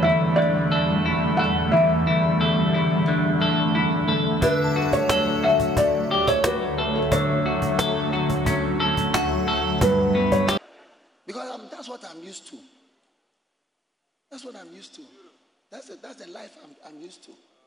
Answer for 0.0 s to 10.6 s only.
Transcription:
0.00 4.38 E2 medium
0.00 9.78 D3 medium
0.00 1.72 E3 medium
0.00 4.38 G3 medium
0.00 4.38 A3 medium
0.00 0.71 A4 soft
0.00 0.38 E5 medium
0.04 1.04 E4 medium
0.36 3.07 D3 medium
0.36 1.41 D5 medium
0.72 1.39 A4 medium
1.06 2.06 E4 soft
1.37 2.40 A4 medium
1.37 1.73 F#5 medium
1.72 4.42 E3 medium
1.72 3.03 E5 medium
2.07 2.73 E4 soft
2.41 3.41 A4 medium
2.74 3.74 E4 medium
3.08 4.42 D3 medium
3.42 4.08 A4 medium
3.75 4.49 E4 medium
4.08 5.09 A4 medium
4.42 9.77 D2 medium
4.42 7.11 D3 medium
4.42 9.77 F#3 medium
4.42 9.78 A3 medium
4.42 4.95 B4 medium
4.42 6.28 E5 medium
4.42 cajon bass medium
4.64 6.47 A5 soft
4.76 5.42 F#4 medium
4.93 5.45 C#5 loud
4.93 cajon bass medium
5.09 6.11 A4 medium
5.09 cajon slap medium
5.44 6.43 F#4 medium
5.44 5.78 E5 medium
5.60 cajon bass medium
5.77 6.29 D5 medium
5.77 cajon bass medium
6.11 6.28 G4 medium
6.27 6.77 A4 soft
6.27 6.45 C#5 medium
6.27 cajon bass medium
6.44 7.45 F#4 medium
6.44 6.97 B4 medium
6.44 cajon slap loud
6.78 7.79 A4 medium
6.95 7.11 A4 medium
7.12 10.58 D3 medium
7.12 8.09 C#5 medium
7.12 cajon bass loud
7.46 8.12 F#4 medium
7.62 cajon bass medium
7.79 8.80 A4 medium
7.79 cajon slap medium
8.13 9.13 F#4 medium
8.30 cajon bass medium
8.46 9.88 C#4 medium
8.46 cajon bass medium
8.80 9.47 A4 medium
8.97 cajon bass medium
9.14 9.88 F#4 medium
9.14 10.11 F#5 soft
9.14 cajon slap loud
9.48 10.18 A4 medium
9.81 10.58 G2 medium
9.81 10.58 E3 medium
9.81 10.58 A3 medium
9.81 10.58 B3 medium
9.81 10.34 B4 medium
9.81 cajon bass loud
10.15 10.58 B3 medium
10.32 10.58 C#5 medium
10.32 cajon bass medium
10.48 10.58 G4 medium
10.48 10.58 E5 medium
10.48 cajon slap medium

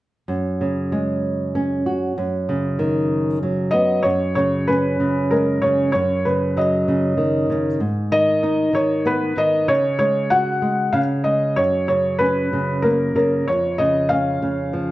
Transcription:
0.28 2.12 F#2 medium
0.61 1.82 C#3 soft
0.92 2.13 G#3 soft
1.55 2.15 C#4 soft
1.86 2.16 F#4 soft
2.18 4.02 F#2 medium
2.49 3.70 C#3 soft
2.79 3.42 D#3 medium
3.43 4.04 F#3 soft
3.71 4.04 B3 soft
3.71 4.05 D#5 medium
4.03 5.89 F#2 medium
4.03 4.34 C#5 medium
4.35 4.99 C#3 soft
4.35 4.69 C#5 medium
4.67 5.90 C#4 soft
4.67 5.33 B4 medium
5.00 5.62 C#3 soft
5.31 5.92 G#3 soft
5.31 5.63 A#4 medium
5.62 5.93 C#3 soft
5.62 5.91 C#5 medium
5.92 7.77 F#2 medium
5.92 6.25 C#5 medium
6.25 6.87 C#3 soft
6.25 6.57 B4 medium
6.57 7.17 F#3 soft
6.57 7.46 D#5 medium
6.88 7.49 C#3 soft
7.17 7.78 D#3 medium
7.50 7.80 C#3 soft
7.80 9.64 G#2 medium
8.12 8.72 D#3 soft
8.12 8.70 D#5 medium
8.43 9.64 D#4 medium
8.73 9.36 D#3 soft
8.73 9.07 C#5 medium
9.05 9.66 B3 medium
9.05 9.35 B4 medium
9.37 9.67 D#3 soft
9.37 9.70 D#5 medium
9.68 10.90 C#3 medium
9.68 9.97 C#5 medium
9.99 10.61 G#3 soft
9.99 10.32 C#5 medium
10.30 10.93 F#4 medium
10.30 10.96 F#5 medium
10.62 10.93 G#3 soft
10.93 11.55 C#3 medium
10.93 11.00 F5 medium
11.24 11.56 G#3 soft
11.24 11.58 D#5 medium
11.56 13.43 F#2 medium
11.56 11.87 C#5 medium
11.88 12.52 C#3 soft
11.88 12.21 C#5 medium
12.19 13.43 C#4 medium
12.19 12.85 B4 medium
12.53 13.14 C#3 soft
12.82 13.45 A#3 soft
12.82 13.14 A#4 medium
13.15 13.46 C#3 soft
13.15 13.48 A#4 medium
13.48 14.91 F2 medium
13.48 13.80 C#5 medium
13.78 14.41 C#3 soft
13.78 14.11 D#5 medium
14.09 14.91 C#4 soft
14.09 14.91 F5 medium
14.42 14.91 C#3 soft
14.73 14.91 F3 soft

